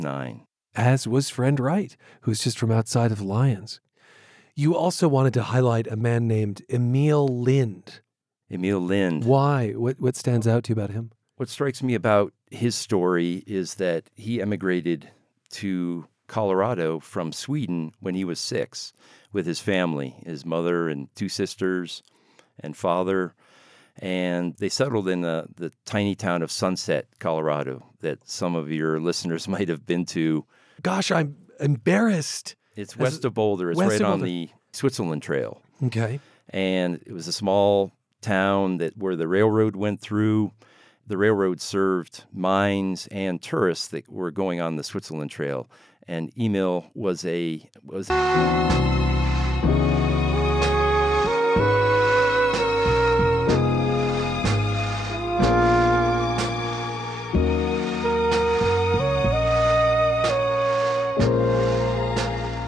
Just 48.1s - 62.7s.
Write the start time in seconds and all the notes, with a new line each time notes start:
Already playing: D2 F#4 A5 C6 E6
48.34 E3 B3 C4
48.39 D4 F#4
48.69 C2, brush sweep, snare, hi-hat pedal
49.63 C#2 E3 B3 C#4 C#5 C#6 D#6, brush sweep
49.67 D#4 G#4
50.33 G#4
50.62 brush sweep, snare, hi-hat pedal
51.24 A#4, muted upright bass stroke
51.56 G#1 C#4 D#4 G#4 B4 E6, brush sweep
52.53 brush sweep, snare, hi-hat pedal
52.58 A#4
52.86 B1
53.19 E1
53.46 F1 F3 G#3 B3 D#4 G#4 F5 D#6, brush sweep, snare
53.51 G#4
54.44 G#1, brush sweep, snare, hi-hat pedal
55.11 F4
55.37 A#1 F3 A#3 B3 D4 A#4 G#5 D6
55.42 G#4, brush sweep, snare
56.38 brush sweep, snare, hi-hat pedal
57.31 D#2 F#3 A#3 C#4 D#4 A#4 F#5 D#6, brush sweep
58.04 A#4
58.31 brush sweep, snare, hi-hat pedal
58.61 F#2
58.94 C#2
59.00 C#5
59.24 A#1, brush sweep
59.32 D#5
60.24 brush sweep, snare, hi-hat pedal
60.30 C#5
61.17 A#1 G#3 A#3 C#4 G#4 F5 A#5, brush sweep, snare
61.21 F4 A#4
61.27 C5
62.16 brush sweep, snare, hi-hat pedal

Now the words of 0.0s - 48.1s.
nine. As was Friend Wright, who's just from outside of Lyons. You also wanted to highlight a man named Emil Lind. Emil Lind. Why? What, what stands out to you about him? What strikes me about his story is that he emigrated to Colorado from Sweden when he was six with his family, his mother and two sisters and father. And they settled in the, the tiny town of Sunset, Colorado, that some of your listeners might have been to. Gosh, I'm embarrassed. It's west of Boulder. It's right on the Switzerland Trail. Okay. And it was a small town that where the railroad went through. The railroad served mines and tourists that were going on the Switzerland Trail. And Emil was a was